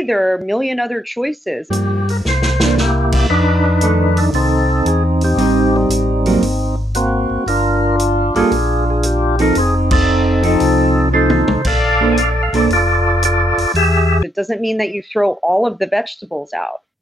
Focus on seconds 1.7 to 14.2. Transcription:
1.70 2.21 G2 medium
1.70 2.01 F3 soft
1.70 2.02 A#3 soft
1.70 2.02 D4 medium
1.70 2.12 G4 medium
1.70 closed hi-hat soft
2.09 2.17 A#4 medium
2.09 open hi-hat soft
2.25 3.26 C2 medium
2.25 2.75 C5 medium
2.25 snare soft
2.42 snare soft
2.60 2.76 E3 medium
2.60 2.76 A#3 medium
2.60 2.77 D4 medium
2.60 snare medium
2.78 3.27 A#3 medium
2.78 3.27 E4 medium
2.78 3.27 G4 medium
2.78 snare medium
3.12 kick medium
3.12 crash medium
3.29 4.30 F2 medium
3.29 4.30 D4 medium
3.29 4.30 D#4 medium
3.29 4.20 B4 loud
3.81 4.63 D#3 medium
3.81 4.63 A3 medium
3.81 closed hi-hat medium
4.17 4.25 A4 medium
4.17 open hi-hat soft
4.33 4.82 C2 medium
4.33 5.23 C4 medium
4.33 5.23 D#4 medium
4.33 4.88 A4 medium
4.33 open hi-hat soft
4.85 5.34 E2 medium
4.85 5.03 G#4 medium
4.85 closed hi-hat medium
5.21 5.75 C4 medium
5.21 5.75 D#4 medium
5.21 5.77 G4 medium
5.21 open hi-hat soft
5.36 5.86 A1 medium
5.36 6.19 G3 medium
5.36 6.19 C4 medium
5.36 6.19 D#4 medium
5.36 open hi-hat soft
5.76 6.40 G3 medium
5.76 6.75 C4 medium
5.76 6.76 D#4 medium
5.89 6.38 A1 medium
5.89 closed hi-hat medium
6.26 6.41 F#3 medium
6.26 6.41 A#3 medium
6.26 6.42 C4 medium
6.26 open hi-hat soft
6.41 7.26 G#1 medium
6.41 open hi-hat soft
6.95 7.44 A#3 medium
6.95 7.44 C4 medium
6.95 7.49 F#4 medium
6.95 closed hi-hat medium
7.30 7.38 G#1 soft
7.46 8.31 G1 medium
7.46 8.34 D4 medium
7.46 8.35 F4 medium
7.46 7.96 A#4 loud
7.46 open hi-hat soft
7.99 closed hi-hat medium
8.35 8.43 G1 soft
8.35 8.50 G3 medium
8.35 8.50 A#3 medium
8.35 9.36 D4 medium
8.35 8.51 F4 medium
8.35 9.36 F4 medium
8.35 8.85 G#4 medium
8.35 8.51 A4 medium
8.35 open hi-hat soft
8.51 9.52 A#1 medium
8.51 open hi-hat soft
8.90 9.06 G#4 medium
9.03 9.41 G4 medium
9.03 closed hi-hat medium
9.39 9.54 F3 medium
9.39 9.55 C4 medium
9.39 9.55 D#4 medium
9.39 9.55 A4 medium
9.39 9.58 A#4 medium
9.39 open hi-hat soft
9.55 10.56 F1 medium
9.55 9.90 C4 medium
9.55 9.90 D#4 medium
9.55 open hi-hat soft
9.59 9.75 G#4 loud
9.91 11.09 C4 medium
9.91 11.09 D#4 medium
9.91 11.09 A4 loud
9.91 kick medium
9.91 crash medium
10.43 11.09 F3 medium
10.43 11.09 C4 medium
10.43 11.09 D#4 medium
10.43 11.10 A4 medium
10.43 open hi-hat soft
10.60 11.44 C2 medium
10.60 open hi-hat soft
11.13 11.45 F3 medium
11.13 11.45 C4 soft
11.13 11.62 D#4 medium
11.13 11.45 D#4 medium
11.13 11.62 A4 medium
11.13 11.46 A4 medium
11.13 11.67 C5 medium
11.30 high tom medium
11.48 11.57 C2 soft
11.48 mid tom medium
11.65 12.49 A#1 medium
11.65 12.66 A4 medium
11.65 12.30 D5 medium
11.65 12.13 F5 loud
11.65 kick medium
11.65 crash medium
12.01 12.16 A#3 medium
12.01 12.16 D4 medium
12.01 12.16 A4 medium
12.01 12.16 C5 medium
12.12 12.17 G#5 medium
12.17 12.29 F5 medium
12.17 closed hi-hat medium
12.31 12.42 D5 medium
12.43 12.54 F5 medium
12.53 12.68 B1 medium
12.53 12.68 A#3 medium
12.53 12.69 D4 medium
12.53 12.69 A4 medium
12.53 12.69 C5 medium
12.53 12.70 D5 medium
12.53 open hi-hat soft
12.69 13.53 F1 medium
12.69 13.24 F4 medium
12.69 13.24 A4 medium
12.69 13.24 D5 loud
12.69 open hi-hat soft
13.23 13.72 F4 medium
13.23 13.72 A4 medium
13.23 13.72 D5 medium
13.23 closed hi-hat medium
13.58 13.66 F1 soft
13.58 open hi-hat soft
13.74 14.23 E2 medium
13.74 14.23 G4 medium
13.74 14.23 G#4 medium
13.74 14.18 E5 loud
13.74 open hi-hat soft

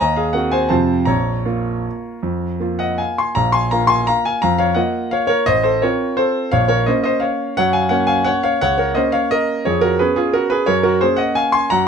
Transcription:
0.00 0.34 D#2 medium
0.00 0.16 D#5 medium
0.00 0.16 A#5 loud
0.16 0.33 G#4 medium
0.16 0.34 F5 medium
0.33 0.68 C4 soft
0.33 0.68 F#4 soft
0.33 0.51 A#4 medium
0.33 0.52 F#5 medium
0.51 0.68 C5 medium
0.51 0.71 G#5 medium
0.69 1.07 F2 medium
0.69 1.04 C3 medium
0.69 1.04 C4 medium
0.69 1.05 F4 medium
0.69 1.05 C5 medium
0.69 1.07 A5 medium
1.05 1.45 A#1 medium
1.05 2.95 C#5 medium
1.05 2.98 A#5 medium
1.45 2.19 A#3 soft
1.45 2.19 F4 medium
2.23 2.59 F2 medium
2.60 3.32 A#3 soft
2.60 3.33 F4 soft
2.79 2.98 D#5 medium
2.79 2.99 F#5 medium
2.98 3.17 F5 medium
2.98 3.18 G#5 medium
3.18 3.35 G#5 medium
3.18 3.36 C6 medium
3.35 3.70 A#1 medium
3.35 3.53 F5 medium
3.35 3.53 A#5 loud
3.52 3.70 G#5 medium
3.52 3.71 C6 loud
3.71 4.38 A#3 soft
3.71 4.39 F4 soft
3.71 3.89 F5 medium
3.71 3.89 A#5 loud
3.87 4.06 G#5 medium
3.87 4.06 C6 loud
4.07 4.24 F5 medium
4.07 4.25 A#5 loud
4.25 4.41 F5 medium
4.25 4.42 G#5 loud
4.42 4.76 F2 medium
4.42 4.57 F5 medium
4.42 4.59 A#5 loud
4.58 4.76 C#5 medium
4.58 4.76 F5 loud
4.74 5.44 A#3 soft
4.74 5.44 F4 medium
4.74 5.10 D#5 medium
4.74 5.12 F#5 medium
5.11 5.26 C#5 medium
5.11 5.30 F5 loud
5.27 5.46 A#4 medium
5.27 5.46 C#5 loud
5.46 5.82 A1 medium
5.46 5.62 C5 medium
5.46 5.64 D#5 loud
5.63 5.81 A4 medium
5.63 5.82 C5 medium
5.82 6.49 C4 soft
5.82 6.49 F4 medium
5.82 6.16 A#4 medium
5.82 6.18 C#5 medium
6.17 6.51 A4 medium
6.17 6.52 C5 medium
6.51 6.86 A#1 medium
6.51 6.67 C#5 medium
6.51 6.69 F5 loud
6.68 6.86 A#4 medium
6.68 6.87 C#5 loud
6.86 7.54 A#3 soft
6.86 7.54 C#4 medium
6.86 7.04 C5 medium
6.86 7.02 D#5 medium
7.04 7.22 C5 medium
7.04 7.22 D#5 medium
7.20 7.54 C#5 medium
7.20 7.56 F5 medium
7.57 7.91 F#2 medium
7.57 7.73 C#5 medium
7.57 7.74 F#5 loud
7.73 7.90 F5 medium
7.73 7.91 G#5 loud
7.89 8.58 A#3 medium
7.89 8.58 C#4 medium
7.89 8.07 C#5 medium
7.89 8.08 F#5 loud
8.07 8.25 F5 medium
8.07 8.26 G#5 loud
8.24 8.43 C#5 medium
8.24 8.43 F#5 loud
8.43 8.61 C#5 medium
8.43 8.61 F5 loud
8.61 8.95 C#2 medium
8.61 8.76 C#5 medium
8.61 8.79 F#5 loud
8.78 8.95 A#4 medium
8.78 8.96 C#5 medium
8.95 9.62 A#3 medium
8.95 9.62 C#4 medium
8.95 9.12 C5 medium
8.95 9.13 D#5 medium
9.12 9.30 C#5 medium
9.12 9.31 F5 loud
9.31 9.64 A#4 medium
9.31 9.65 D#5 loud
9.65 9.99 F2 medium
9.65 9.81 G#4 medium
9.65 9.82 C#5 medium
9.81 9.98 F#4 medium
9.81 9.99 A#4 loud
9.99 10.65 B3 medium
9.99 10.65 C#4 medium
9.99 10.15 G#4 medium
9.99 10.17 B4 medium
10.16 10.34 F4 medium
10.16 10.34 G#4 medium
10.33 10.51 F#4 medium
10.33 10.51 A#4 medium
10.50 10.67 G#4 medium
10.50 10.67 B4 loud
10.66 11.00 F#2 medium
10.66 10.82 A#4 medium
10.66 10.84 C#5 loud
10.83 11.00 F#4 medium
10.83 11.01 A#4 medium
11.01 11.68 A#3 soft
11.01 11.68 C#4 medium
11.01 11.18 G#4 medium
11.01 11.19 C5 medium
11.16 11.35 D#5 medium
11.16 11.36 F#5 loud
11.35 11.53 F5 medium
11.35 11.53 G#5 loud
11.52 11.70 G#5 medium
11.52 11.70 C6 loud
11.70 11.88 F#2 medium
11.70 11.87 F#5 medium
11.70 11.87 A#5 loud

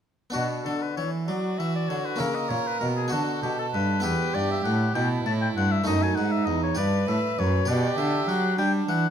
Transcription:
0.30 0.63 B2 medium
0.30 2.14 B3 soft
0.30 2.15 D4 soft
0.30 0.48 F#4 medium
0.30 2.16 F#4 soft
0.35 0.63 B2 medium
0.64 0.73 D3 medium
0.64 0.94 D3 medium
0.64 0.84 A4 medium
0.82 0.96 B4 medium
0.96 1.29 E3 medium
0.96 1.25 E3 medium
0.96 1.11 C#5 medium
1.27 1.60 F#3 medium
1.27 1.56 F#3 medium
1.27 2.21 F#4 medium
1.27 1.60 D5 medium
1.58 1.88 E3 medium
1.58 1.87 E3 medium
1.58 1.74 E5 medium
1.75 1.90 D5 medium
1.88 1.97 D3 medium
1.88 2.18 D3 medium
1.88 2.06 C#5 medium
2.05 2.21 B4 medium
2.16 2.28 C#3 medium
2.16 3.07 A#3 soft
2.16 3.08 C#4 medium
2.16 3.09 E4 medium
2.16 2.36 A#4 medium
2.20 2.48 C#3 medium
2.20 3.11 A#4 medium
2.35 2.50 D#5 medium
2.49 2.58 A#2 medium
2.49 2.78 A#2 medium
2.49 2.68 C#5 medium
2.67 2.79 B4 medium
2.80 3.11 B2 medium
2.80 3.09 B2 medium
2.80 2.87 A#4 medium
2.96 3.14 G#4 medium
3.08 3.19 D3 medium
3.08 3.99 B3 medium
3.08 4.00 F#4 medium
3.08 4.05 A4 medium
3.12 3.40 D3 medium
3.12 3.41 F#4 medium
3.42 3.50 B2 medium
3.42 3.71 B2 soft
3.42 3.57 G4 medium
3.59 3.66 A4 medium
3.73 4.03 G2 medium
3.73 4.02 G2 medium
3.73 4.03 B4 medium
4.00 4.12 E2 medium
4.00 4.61 B3 medium
4.00 5.81 E4 medium
4.00 5.82 G4 medium
4.00 4.97 G4 medium
4.00 4.36 B4 medium
4.04 4.32 E2 medium
4.34 4.64 G2 medium
4.34 4.62 G2 medium
4.34 4.52 D5 medium
4.51 4.63 E5 medium
4.64 4.95 A2 medium
4.64 4.93 A2 medium
4.64 4.94 F#5 medium
4.94 5.25 B2 medium
4.94 5.23 B2 medium
4.94 5.86 E4 medium
4.94 5.08 G5 medium
5.25 5.55 A2 medium
5.25 5.53 A2 medium
5.25 5.33 A5 medium
5.41 5.48 G5 medium
5.56 5.86 G2 medium
5.56 5.84 G2 medium
5.56 5.73 F#5 loud
5.71 5.86 E5 medium
5.84 6.16 F#2 medium
5.84 6.15 A3 medium
5.84 6.74 D#4 medium
5.84 6.79 D#4 medium
5.84 6.75 A4 medium
5.84 6.04 D#5 loud
5.88 6.15 F#2 medium
6.02 6.17 G#5 medium
6.15 6.49 G#2 medium
6.15 6.45 G#2 medium
6.15 6.33 F#5 medium
6.31 6.46 E5 medium
6.45 6.74 E2 medium
6.45 6.77 E2 medium
6.45 6.61 D#5 medium
6.63 6.77 C#5 medium
6.75 7.05 G2 medium
6.75 7.07 G2 medium
6.75 7.64 G4 medium
6.75 7.65 B4 medium
6.75 7.68 B4 medium
6.75 7.09 D5 loud
7.08 7.16 A2 medium
7.08 7.35 A2 medium
7.08 7.40 E5 medium
7.38 7.67 F#2 medium
7.38 7.66 F#2 medium
7.38 7.69 C#5 loud
7.65 7.96 B2 medium
7.65 9.10 G4 medium
7.65 8.57 G4 medium
7.65 9.10 B4 medium
7.65 7.99 D5 medium
7.98 8.27 D3 medium
7.98 8.25 D3 medium
7.98 8.30 E5 loud
8.28 8.60 F#3 medium
8.28 8.56 F#3 medium
8.28 8.58 F#5 medium
8.58 8.88 G3 medium
8.58 8.86 G3 medium
8.58 9.10 D4 medium
8.58 8.72 G5 loud
8.88 9.10 E3 medium
8.88 9.10 F#5 loud

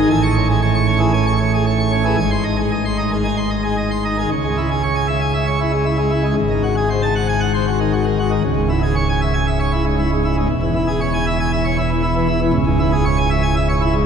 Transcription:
0.10 2.15 A1 medium
0.10 2.15 A2 medium
0.10 0.22 G#5 medium
0.23 0.34 C#6 loud
0.36 0.47 C#5 medium
0.49 0.60 G#4 medium
0.62 0.73 C#5 medium
0.75 0.86 C#6 medium
0.87 0.99 C#4 medium
0.87 0.99 C#5 medium
0.99 1.11 E3 medium
0.99 1.12 G#4 medium
1.13 1.25 C#4 medium
1.13 1.25 G#5 medium
1.26 1.38 C#6 medium
1.40 1.51 C#5 medium
1.53 1.65 G#4 medium
1.66 1.78 C#5 medium
1.79 1.91 C#6 medium
1.92 2.04 C#4 medium
1.92 2.04 C#5 medium
2.05 2.16 E3 medium
2.05 2.16 G#4 medium
2.17 4.26 G#1 medium
2.17 4.26 G#2 medium
2.17 2.30 G#5 medium
2.31 2.43 C6 medium
2.44 2.56 D#5 medium
2.58 2.70 G#4 medium
2.71 2.83 D#5 medium
2.85 2.97 C6 medium
2.98 3.10 D#4 medium
2.98 3.10 D#5 medium
3.12 3.23 D#3 medium
3.12 3.23 G#4 medium
3.25 3.36 D#4 medium
3.25 3.36 G#5 medium
3.37 3.49 C6 medium
3.50 3.62 D#5 medium
3.64 3.76 G#4 medium
3.77 3.89 D#5 medium
3.91 4.03 C6 medium
4.05 4.16 D#4 medium
4.05 4.16 D#5 medium
4.18 4.29 D#3 soft
4.18 4.29 G#4 soft
4.31 6.33 C#2 medium
4.31 6.33 C#3 medium
4.44 4.56 G#3 medium
4.57 4.69 E4 medium
4.70 4.82 G#4 medium
4.83 4.94 C#5 medium
4.95 5.07 G#5 medium
5.08 5.19 E5 medium
5.21 5.32 G#5 medium
5.34 5.45 E5 medium
5.47 5.59 C#5 medium
5.60 5.71 E4 medium
5.72 5.84 G#3 medium
5.85 5.97 E4 medium
5.98 6.10 G#3 medium
6.10 6.22 E4 medium
6.23 6.35 G#3 medium
6.36 8.39 G#1 medium
6.36 8.39 G#2 medium
6.50 6.61 D#3 medium
6.63 6.75 F#4 medium
6.77 6.88 G#4 medium
6.90 7.01 C5 medium
7.03 7.14 A5 medium
7.16 7.27 F#5 medium
7.29 7.40 G#5 medium
7.40 7.52 F#5 medium
7.54 7.65 C5 medium
7.67 7.78 F#4 medium
7.80 7.91 D#3 medium
7.93 8.04 F#4 medium
8.06 8.17 D#3 medium
8.19 8.30 F#4 medium
8.31 8.42 D#3 medium
8.44 10.45 C#1 medium
8.44 10.45 C#2 medium
8.56 8.68 G#2 medium
8.69 8.81 E4 medium
8.83 8.94 G#4 medium
8.96 9.07 C#5 medium
9.09 9.20 G#5 medium
9.22 9.33 E5 medium
9.34 9.45 G#5 medium
9.47 9.59 E5 medium
9.60 9.71 C#5 medium
9.73 9.84 E4 medium
9.87 9.97 G#2 medium
9.99 10.10 E4 medium
10.12 10.23 G#2 medium
10.25 10.36 E4 medium
10.37 10.48 G#2 medium
10.49 12.50 E1 medium
10.49 12.50 E2 medium
10.62 10.73 E3 medium
10.76 10.87 E4 medium
10.88 10.99 G#4 medium
11.01 11.12 C#5 medium
11.14 11.25 G#5 medium
11.27 11.38 E5 medium
11.40 11.51 G#5 medium
11.53 11.64 E5 medium
11.65 11.76 C#5 medium
11.78 11.89 E4 medium
11.91 12.02 E3 medium
12.03 12.15 E4 medium
12.15 12.27 E3 medium
12.28 12.39 E4 medium
12.41 12.52 E3 medium
12.53 14.05 C#1 medium
12.53 14.05 C#2 loud
12.66 12.78 G#2 medium
12.79 12.91 E4 medium
12.92 13.04 G#4 medium
13.05 13.16 C#5 medium
13.18 13.29 G#5 loud
13.30 13.42 E5 medium
13.43 13.54 G#5 medium
13.56 13.68 E5 medium
13.69 13.80 C#5 medium
13.81 13.93 E4 medium
13.95 14.05 G#2 medium

